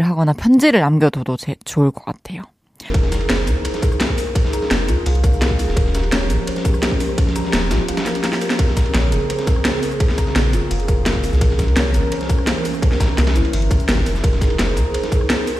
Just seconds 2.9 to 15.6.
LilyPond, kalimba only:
\new Staff \with { instrumentName = "Kalimba" } { \time 4/4 \key bes \dorian \tempo 4 = 170 bes'16 r16 bes''8 c''8 bes''8 c''16 r16 bes'8 c''8 bes'16 r16 | aes'16 r16 bes''8 aes'8 f'8 f''8 bes'8 bes'8 aes'8 | bes'16 r16 bes''8 des''8 bes''8 c''16 r16 bes'8 c''8 bes'16 r16 | g'16 r16 bes''8 r8 f'8 f''8 bes'8 bes''8 bes'16 r16 |
bes'16 r16 bes''8 des''8 bes''8 c''16 r16 bes'8 c''8 bes'16 r16 | aes'16 r16 bes''8 aes'8 f'8 f''8 bes'8 bes'8 aes'8 | bes'16 r16 bes''8 des''8 bes''8 c''16 r16 bes'8 c''8 bes'16 r16 | g'16 r16 bes''8 g'8 e'8 e''8 g'8 bes'8 bes'8 |
bes'16 r16 bes''8 c''8 bes''8 c''16 r16 bes'8 c''8 bes'16 r16 | }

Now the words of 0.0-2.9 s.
하거나 편지를 남겨둬도 제, 좋을 것 같아요.